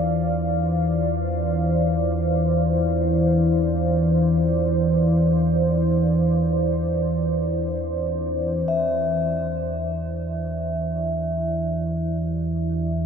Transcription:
Already playing: E2 E3 C5 D5 F5
8.68 E2 E3 E4 E5
10.52 G4

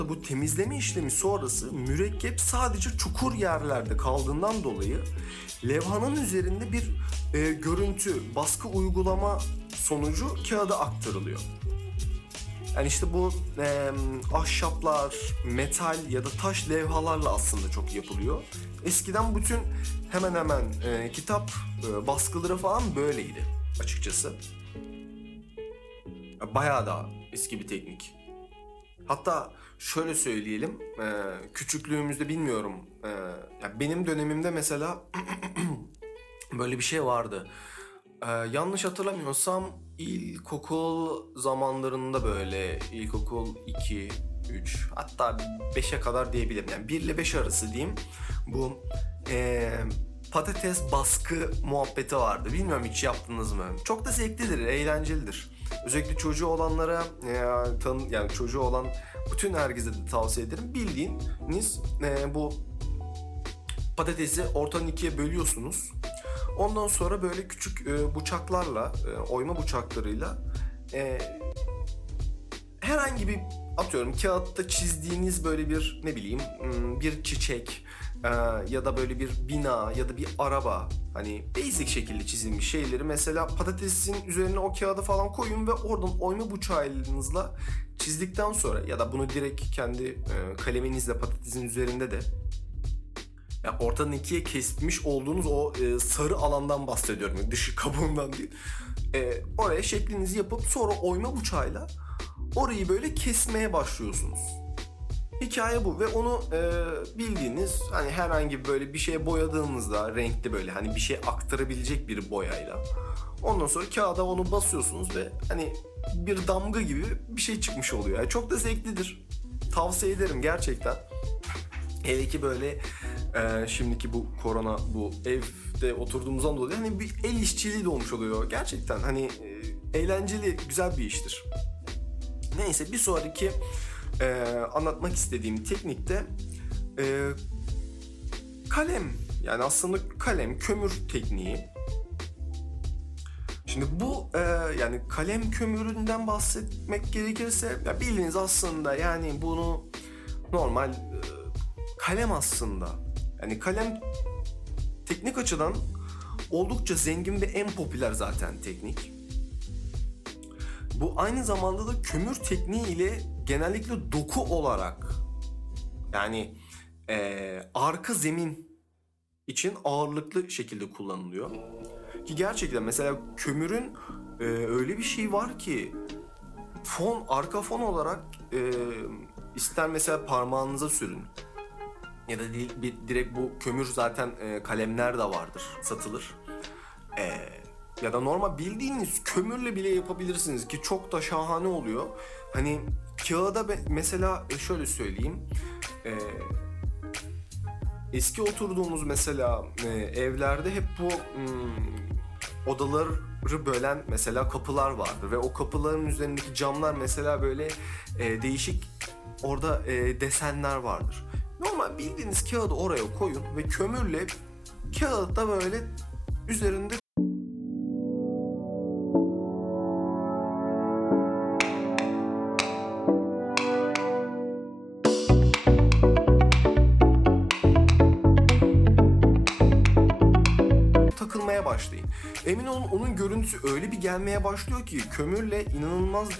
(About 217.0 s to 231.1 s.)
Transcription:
217.17 F#3 A3 B3 D4 A4
219.14 F#3 C#4 E4 A4
221.11 G3 C#4 E4 A4
221.61 finger snap
221.98 finger snap
222.59 finger snap
223.07 G3 B3 D4 E4 B4
223.57 finger snap
223.95 finger snap
225.05 A3 D4 F#4 B4, crash
225.29 B1 A3 B3 D4 F#4 B4
225.42 muted clean electric guitar stroke
225.54 finger snap, muted clean electric guitar stroke
225.67 B1 A3 B3 D4 F#4 B4
225.79 A1 D4
225.92 finger snap
226.03 A3 D4 F#4 B4
226.16 E4
226.27 B1 A3 D4 F#4 B4, muted clean electric guitar stroke
226.41 F#4
226.52 finger snap, muted clean electric guitar stroke
226.65 A3 D4 F#4 A4
226.77 B1 D4
227.01 F#3 C#4 E4 F#4 A4
227.15 muted clean electric guitar stroke
227.26 F#1 F#3 C#4 E4 F#4 A4
227.51 finger snap
227.63 F#1 F#3 C#4 E4 A4
227.75 E1 E4
227.89 finger snap
228.00 F#3 C#4 E4 A4
228.13 muted clean electric guitar stroke
228.24 F#1 F#3 C#4 E4 A4
228.38 C#4
228.49 B3, finger snap
228.62 F#3 C#4 E4 B4, muted clean electric guitar stroke
228.74 F#1
228.87 A3
228.98 G3 A3 C#4 E4 A4
229.23 A1 G3 B3 C#4 E4 A4
229.36 muted clean electric guitar stroke
229.47 finger snap, muted clean electric guitar stroke
229.60 A1 G3 B3 C#4 E4 A4
229.72 G1 C#4
229.85 finger snap
229.96 G3 C#4 E4 A4
230.10 E4
230.21 A1 G3 C#4 E4 A4, muted clean electric guitar stroke
230.35 F#4
230.46 finger snap, muted clean electric guitar stroke
230.59 G3 C#4 E4 B4
230.71 A1 C#4
230.95 G3 D4 E4 B4

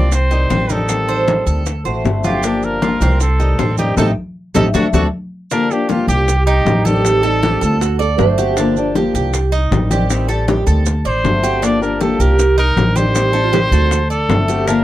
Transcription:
Already playing: C2 F3 A#3 C4 D4 G4 D5
0.12 C5, muted steel-string acoustic guitar stroke, high bongo, high conga, maracas
0.31 D#3 G3 C4 D#4 G4, high conga, maracas
0.50 A1 D#3 G3 C4 G4, high bongo, low bongo, high conga, maracas
0.69 D#3 G3 C4 D#4 G4 A4, high conga, maracas
0.89 D#3 G3 C4 G4, high bongo, high conga, maracas
1.08 C5, high bongo, high conga, maracas
1.27 D#3 G3 C4 G4, high bongo, high conga, maracas
1.46 D2 A4, high bongo, high conga, maracas
1.66 muted steel-string acoustic guitar stroke, high bongo, high conga, maracas
1.85 A1 A3 C4 F#4 C5, high bongo, high conga, maracas
2.04 G1 D3 A3 C4 F#4, high bongo, low bongo, high conga, maracas
2.24 A3 C4 F4 F#4 G4, high conga, maracas
2.43 D3 F3 A#3 D4 G4, high bongo, high conga, maracas
2.63 A#4, high conga, maracas
2.82 F3 A#3 D4 F4 G4, high bongo, high conga, maracas
3.01 C2 C4, high conga, maracas
3.20 A4, muted steel-string acoustic guitar stroke, high bongo, high conga, maracas
3.40 D#3 G3 C4 D#4 G4, high conga, maracas
3.59 A1 D#3 G3 C4 G4, high bongo, low bongo, high conga, maracas
3.78 D#3 G3 C4 D#4 G4, high conga, maracas
3.97 A1 A3 C4 D#4 G4 A4, low bongo, high conga, maracas
4.55 A1 A3 C4 D#4 G4 A4, low bongo, high conga, maracas
4.73 D2 A3 C4 D4 F#4 A4, low bongo, high conga, maracas
4.93 D2 A3 C4 D4 F#4 A4, low bongo, high conga, maracas
5.51 D3 F3 A#3 D4 G4 A#4, high bongo, high conga, maracas
5.71 F3 A#3 D4 G4, high conga, maracas
5.89 F3 A#3 D4 F4 G4, high bongo, high conga, maracas
6.08 C2 G4, high conga, maracas
6.28 muted steel-string acoustic guitar stroke, high bongo, high conga, maracas
6.46 D#4 G4, high conga, maracas
6.65 A1 D#3 G3 C4 G4, high bongo, low bongo, high conga, maracas
6.85 D#3 G3 C4 G4 A4, high conga, maracas
7.04 D#3 G3 C4 G4, high bongo, high conga, maracas
7.23 G3 C4 D#4 G4 A4, high bongo, high conga, maracas
7.43 D#3 G3 C4 G4, high bongo, high conga, maracas
7.61 D2 F4 A4, high bongo, maracas
7.81 F#4, muted steel-string acoustic guitar stroke, high bongo, high conga, maracas
7.99 A4 D5, high conga, maracas
8.18 G1 D3 A3 C4 F#4 C5, high bongo, low bongo, high conga, maracas
8.38 A3 C4 F#4 G4, high bongo, high conga, maracas
8.57 D3 F3 A#3 D4 G4, high bongo, high conga, maracas
8.76 F3 A#3 D4 G4, high conga, maracas
8.95 F3 A#3 D4 G4, high bongo, high conga, maracas
9.14 C2 G4, high conga, maracas
9.33 muted steel-string acoustic guitar stroke, high bongo, high conga, maracas
9.52 D#4, high conga, maracas
9.71 A1 D#3 G3 C4 G4, high bongo, low bongo, high conga, maracas
9.90 D#3 G3 C4 G4, high conga, maracas
10.10 D#3 G3 C4 G4, high bongo, high conga, maracas
10.29 G3 C4 G4 A4, high bongo, high conga, maracas
10.48 D#3 G3 C4 G4, high bongo, high conga, maracas
10.67 D2 A4, high bongo, maracas
10.86 muted steel-string acoustic guitar stroke, high bongo, high conga, maracas
11.05 A1 C5 D5, high conga, maracas
11.24 G1 D3 A3 C4 F#4, high bongo, low bongo, high conga, maracas
11.43 A3 C4 F#4 G4, high bongo, high conga, maracas
11.62 D3 F3 A#3 D4 G4 D5, high bongo, high conga, maracas
11.81 F3 A#3 D4 G4 A#4, high conga, maracas
12.01 F3 A#3 D4 G4 A4, high bongo, high conga, maracas
12.19 C2 G4 A#4, high conga, maracas
12.39 muted steel-string acoustic guitar stroke, high bongo, high conga, maracas
12.58 D#4 A#4, high conga, maracas
12.76 A1 D#3 G3 C4 G4, high bongo, low bongo, high conga, maracas
12.96 D#3 G3 C4 G4 C5, high conga, maracas
13.15 D#3 G3 C4 G4, high bongo, high conga, maracas
13.33 G3 C4 D#4 G4 A4, high bongo, high conga, maracas
13.44 F4
13.53 D#3 G3 C4 G4, high bongo, high conga, maracas
13.71 D2 F#4 A4, high bongo, maracas
13.91 muted steel-string acoustic guitar stroke, high bongo, high conga, maracas
14.10 A4 D5, high conga, maracas
14.29 G1 D3 A3 C4 F#4, high bongo, low bongo, high conga, maracas
14.48 A3 C4 F#4 G4, high bongo, high conga, maracas
14.67 D3 F3 A#3 D4 G4 A#4, high bongo, high conga, maracas

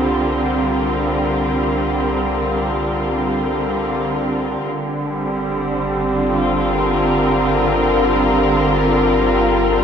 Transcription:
Already playing: C2 D3 G3 C4 F4 A#4
4.63 G1 D3
5.04 G3
5.17 C4
6.18 F4
6.65 A#4

